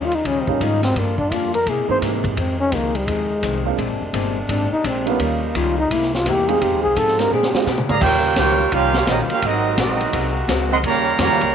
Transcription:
Already playing: D#2 C#3 D#3 F3 G3 C#4 D#4 F4
0.05 F4
0.12 D#4, ride
0.25 C#2 D#3 G3 C#4 F4, kick, ride
0.41 C4
0.47 G3 A#3 C#4 D#4 F4, muted upright bass stroke, kick
0.60 G#2 D#3 G3 C#4 D#4 F4, kick, hi-hat pedal, ride
0.83 C4, snare, ride
0.96 G2 D3 F3 A#3 D4 F4, kick, ride
1.18 D4, kick
1.31 F2 G2 F3 A#3 D4 F4, kick, hi-hat pedal, ride
1.54 A#4, ride
1.66 C3 G#3 A#3 E4 G#4, kick, ride
1.77 A#2
1.87 G#2 E3 A#3 C4 D#4 G#4 C5
2.02 G#2 C3 A#3 E4 G#4, kick, snare, hi-hat pedal, ride
2.24 kick, ride
2.36 F2 D#3 F3 G#3 C4 D#4, kick, ride
2.60 C#4
2.72 C#2 F2 D#3 G#3 A#3 C4, kick, hi-hat pedal, ride
2.95 G3, ride
3.07 D#2 F2 D#3 G#3 C4, kick, ride
3.42 C2 F2 D#3 G#3 C4, kick, hi-hat pedal, ride
3.65 G#3 A#3 C4 D4 F4
3.77 A#1 A#2 G#3 A#3 C4 D4, kick, ride
3.89 G#1
4.01 F1
4.13 G1 A#2 G#3 C4 D4, kick, hi-hat pedal, ride
4.47 G#1 A#2 G#3 C4 D4, kick, ride
4.71 D#4, muted upright bass stroke
4.84 A#1 A#2 G#3 C4 D4, kick, hi-hat pedal, ride
5.05 G3 A#3 B3 C#4 D#4 F4, ride
5.19 D#2 C#3 D#3 F3 G3 A#3 C#4 D#4 F4, kick, ride
5.55 C#2 D#3 G3 C#4 F4, kick, hi-hat pedal, ride
5.79 D#4
5.90 C2 C3 G#3 A#3 E4, kick, ride
6.02 snare
6.14 F4, snare
6.26 E2 C3 G#3 A#3 E4 G4, kick, hi-hat pedal, ride
6.48 G#3 C4 D#4 F4 G4 G#4, ride
6.61 F2 D#3 F3 C4 D#4 F4 G4 G#4, kick, ride
6.73 D#2
6.83 C2 G#4
6.96 G#2 F3 C4 D#4 G#4 A4, kick, hi-hat pedal, ride
7.08 snare
7.18 G#3 C4 D4 F4 G4 A#4, snare, ride
7.31 A#2 D3 G#3 C4 D4 G4 G#4
7.43 snare
7.53 G#3 C4 D4 F4 G4, muted upright bass stroke, snare
7.66 A#2 C3 G#3 D4 G4, snare, hi-hat pedal
7.78 A#2, mid tom
7.88 G#2 D3 F3 A#3 G#4 D5 F5 A#5, mid tom
8.00 D#2 D#3 G3 A#3 C#4 F4 G4 A#4 C#5 G5, kick, crash
8.04 G3
8.35 C#2 D#3 G3 A#3 C#4 F4 G4 A#4 C#5 G5, kick, snare, hi-hat pedal, ride
8.39 F4
8.71 C2 D#3 G3 A#3 C#4 F4 G4 A#4 F5, kick, ride
8.75 F4
8.94 snare
9.07 A#1 D#3 G3 A#3 C#4 D#4 F4 G4 A#4 D#5, kick, snare, hi-hat pedal, ride
9.29 A#3 C#4 F4 G4 A#4 F5, muted upright bass stroke, ride
9.42 G#1 C3 F#3 G#3 A#3 C4 D#4 F#4 A#4 D#5, kick, ride
9.77 A#1 F#3 G#3 C4 D#4 F#4 A#4, kick, snare, hi-hat pedal, ride
9.81 D#5
10.00 ride
10.12 C2 G#3 C4 F#4 A#4, kick, ride
10.48 C#2 G#3 C4 F#4 A#4, kick, snare, hi-hat pedal, ride
10.71 D#3 F#3 C4 A#4 D#5 F#5 C6
10.83 D#2 C#3 D#3 G3 A#3 C#4 F4 G4 C#5 F5 A#5, kick, ride
11.19 F2 C#3 D#3 G3 A#3 C#4 F4 G4 C#5 F5 A#5, kick, snare, hi-hat pedal, ride
11.29 D#2
11.41 C#2, ride

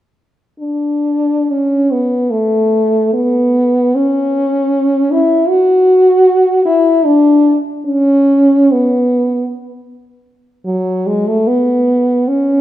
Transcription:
0.60 D4
1.50 C#4
1.91 B3
2.31 A3
3.13 B3
3.95 C#4
5.11 E4
5.49 F#4
6.65 E4
7.05 D4
7.86 C#4
8.72 B3
10.65 F#3
11.07 G#3
11.28 A3
11.47 B3
12.28 C#4

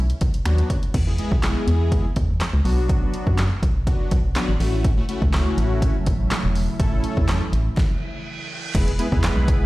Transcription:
Already playing: B1
0.10 closed hi-hat
0.21 B1, kick, closed hi-hat
0.34 closed hi-hat
0.45 D#2 F#3 B3 D4 F#4, finger snap, closed hi-hat
0.58 closed hi-hat
0.70 kick, closed hi-hat
0.83 closed hi-hat
0.94 E2, kick, closed hi-hat, crash
1.07 G#3 B3 E4 G#4
1.18 G#3 B3 E4 G#4, closed hi-hat
1.32 B1, kick
1.43 G#3 B3 E4 G#4, snare, clap, closed hi-hat
1.67 E2, closed hi-hat
1.92 kick, closed hi-hat
2.16 E2, kick, closed hi-hat
2.41 snare, clap, closed hi-hat
2.54 C#2
2.65 B1 F#3 B3 D4 F#4, open hi-hat
2.89 kick, closed hi-hat
3.14 closed hi-hat
3.27 F#2, kick
3.38 snare, clap, closed hi-hat
3.63 B1, kick, closed hi-hat
3.87 F#3 B3 D4 F#4, kick, closed hi-hat
4.11 B1, kick, closed hi-hat
4.35 F#3 B3 D4 F#4, snare, clap, closed hi-hat
4.49 G#1
4.60 A1 A3 C#4 E4 F#4, open hi-hat
4.85 C#3 F#3 A3 E4, kick, closed hi-hat
4.97 A3 C#4 E4 F#4
5.09 A3 C#4 E4 F#4, closed hi-hat
5.22 C#2, kick
5.33 A3 C#4 E4 F#4, snare, clap, closed hi-hat
5.58 A1, closed hi-hat
5.82 kick, closed hi-hat
6.06 A1, kick, closed hi-hat
6.31 snare, clap, closed hi-hat
6.44 E1
6.55 open hi-hat
6.79 A1 E3 A3 C#4 E4 A4, kick, closed hi-hat
7.04 closed hi-hat
7.17 E2, kick
7.28 snare, clap, closed hi-hat
7.53 A1, closed hi-hat
7.77 kick, snare, reverse cymbal
8.75 E1 G#3 B3 E4 G#4 B4, kick, closed hi-hat, crash
8.88 closed hi-hat
8.99 G#3 B3 E4 G#4 B4, closed hi-hat
9.12 E2 G#3 B3 E4 G#4 B4, kick
9.24 snare, clap, closed hi-hat
9.37 B1
9.48 kick, closed hi-hat

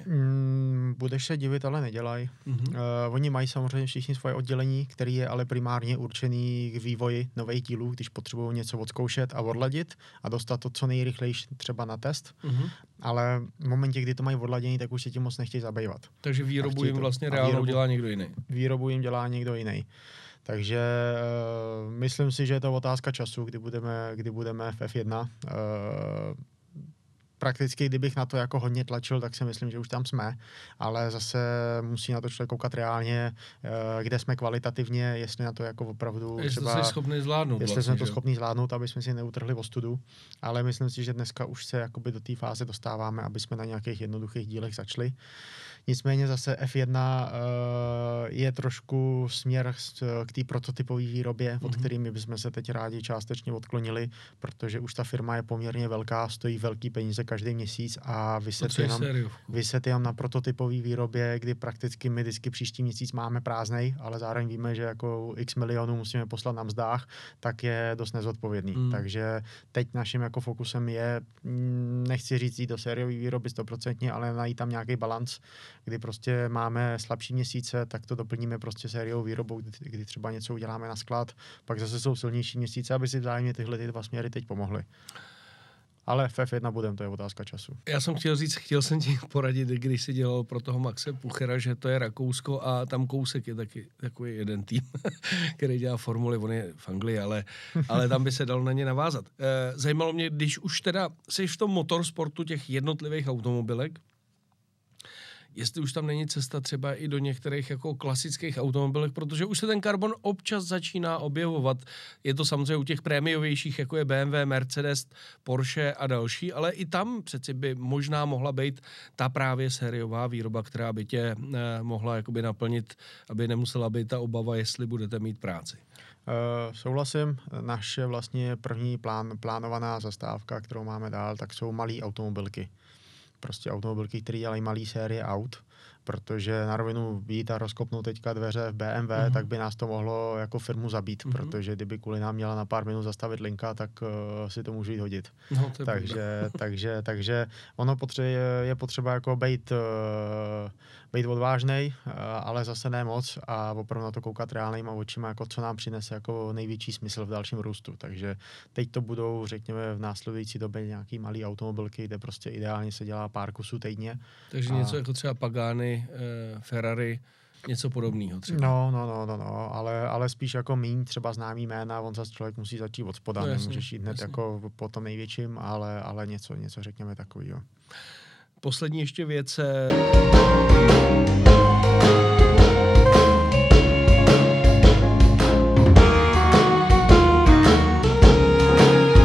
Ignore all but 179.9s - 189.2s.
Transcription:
Already playing: A#2 D#3 G3 D#4 A#4 C#5 A#5
180.12 A#1 F3 G3 C#4 D#4 F4 A#4, kick, ride, tambourine
180.32 A#1 D#3 C#4 G4 C5, kick, snare, ride, tambourine
180.50 G3 C#4 D#4 A#4
180.69 A#1 D#3 C#4 G4 A#4, kick, ride, tambourine
180.80 A#3 G4
180.88 C2 G3 C#4 D#4 F4 A4, snare, clap, ride, tambourine
180.92 A#4 C#5
181.08 G3 D#4
181.26 G1 A#3 A#4, ride
181.31 C4 C5
181.36 C#4 C#5
181.40 D#4 D#5
181.45 G#1 G#3 C4 D#4 F#4 C5 F#5, kick, snare, ride
181.82 G#1 A#4, ride, tambourine
181.92 G#3 C4 D#4 C5
182.01 G#2 G#4, snare, clap, ride, tambourine
182.38 D#2 G#3 C4 D#4 G#4 C5, kick, ride, tambourine
182.54 F#2 A4, kick, ride, tambourine
182.59 A#4, snare
182.76 G#3 C4 D#4 C5
182.95 G#2, kick, ride, tambourine
183.05 C5
183.13 D#2 G#3 C4 D#4 A#4, snare, clap, ride, tambourine
183.21 C5
183.52 C2 C#5, ride, tambourine
183.70 C#2 G#3 C#4 F4 C#5 F5, kick, snare, ride, tambourine
184.08 G#1, kick, ride, tambourine
184.18 G#3 C#4 F4 C#5
184.27 C#3, snare, clap, ride, tambourine
184.64 G#1 G#3 C#4 F4 C#5, kick, ride, tambourine
184.83 G#1, kick, snare, ride, tambourine
185.02 G#3 C#4 F4 C#5
185.20 G#1, kick, ride, tambourine
185.40 A#1 G#3 C#4 E4 C5, snare, clap, tambourine
185.47 F4
185.77 D2, mid tom, tambourine
185.86 floor tom
185.95 D#2 D#3 F#3 A#3 D#4 F#4 G#4 A#4 F#5, kick, snare, ride
186.33 D#2 F#4, ride, tambourine
186.43 F#3 A#3 D#4 F#4
186.53 D#3, snare, clap, ride, tambourine
186.90 A#1 F#3 A#3 D#4 A#4, kick, ride, tambourine
187.08 D#2 F4, kick, snare, ride, tambourine
187.28 F#3 A#3 D#4 A#4
187.45 F#2 D#3 A#3 D#4 F#4, kick, ride, tambourine
187.64 D#2 F#3 A#3 D#4 F#4 A#4, snare, clap, ride, tambourine
188.02 C2 A#4, snare, ride, tambourine
188.21 C#2 F3 B3 C#4 G#4 G#5, kick, snare, ride, tambourine
188.59 C#2 C#3 B3 F4, ride, tambourine
188.69 F3 B3 C#4 G#4
188.78 C#3, snare, clap, ride, tambourine
189.15 G#1 C#3 F3 B3 C#4 F4 G#4, kick, ride, tambourine

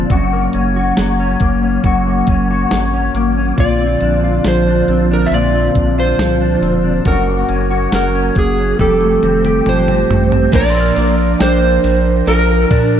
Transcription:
Already playing: A#2 F3 C4 D4 F4
0.09 F#1 F#2 F#3 A#3 C#4 F#4, kick, closed hi-hat
0.33 A#3
0.53 F#1 C#4, closed hi-hat
0.76 F#4
0.97 F#1 F#3, snare, closed hi-hat
1.20 C#4
1.40 F#1 A#3, kick, closed hi-hat
1.63 C#4
1.84 F#1 F#2 F#4, kick, closed hi-hat
2.07 A#3
2.27 F#1 C#4, kick, closed hi-hat
2.51 F#4
2.71 G#1 F#3, snare, closed hi-hat
2.93 C#4
3.15 G#1 A#3, closed hi-hat
3.37 C#4
3.56 A#1 A#2 D3 F3 C4 F4 D5, kick, closed hi-hat
3.80 C4
4.00 A#1 D4, closed hi-hat
4.24 F4
4.44 A#1 F3 C5, snare, closed hi-hat
4.67 D4
4.88 A#1 C4, closed hi-hat
5.11 D4 A#4
5.26 E5
5.31 A#1 A#2 F4 D5, closed hi-hat
5.54 C4
5.75 A#1 D4, kick, closed hi-hat
5.98 F4 C5
6.18 C2 F3, snare, closed hi-hat
6.41 D4
6.62 E1 C4, closed hi-hat
6.84 D4
7.05 F#1 F#2 C#4 F#4 A#4, kick, closed hi-hat
7.28 A#3
7.49 F#1 C#4, closed hi-hat
7.70 F#4
7.92 F#1 F#3 A#4, snare, closed hi-hat
8.15 C#4
8.35 F#1 A#3 G#4, kick, closed hi-hat
8.58 C#4
8.79 F1 F2 F3 G3 A3 C4 G4 A4, kick, closed hi-hat, high tom
9.01 A3, high tom
9.23 F1 C4, closed hi-hat, mid tom
9.45 G4, mid tom
9.66 G1 F3 C5, closed hi-hat, mid tom
9.88 C4, mid tom
10.10 A1 A3, closed hi-hat, floor tom
10.32 C4, floor tom
10.52 A#1 A#2 F3 A#3 D4 F4 A#4 D5, kick, crash, ride
10.70 C6
10.75 E6
10.80 F6
10.95 A#1 A#3 D4 F4 A#4, ride
11.40 A#1 D4 C5 G5, snare, ride, tambourine
11.84 A#1, ride
12.27 A#1 D4 F4 A#4, ride
12.31 A#4
12.71 A#2 D4, kick, ride

